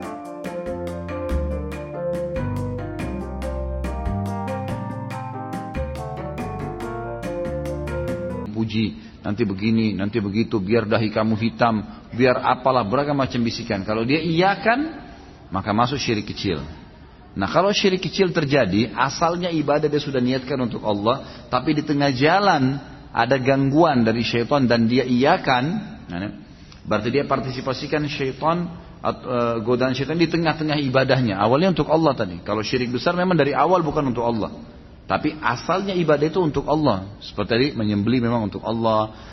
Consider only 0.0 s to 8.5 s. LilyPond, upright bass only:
\new Staff \with { instrumentName = "Upright bass" } { \clef bass \time 4/4 \key d \phrygian \tempo 4 = 142 r4. f,4. d,4~ | d,4. g,,4. c,4~ | c,4. g,4. a,4~ | a,4. d,4. g,,4~ |
g,,4. d,4. e,4 | }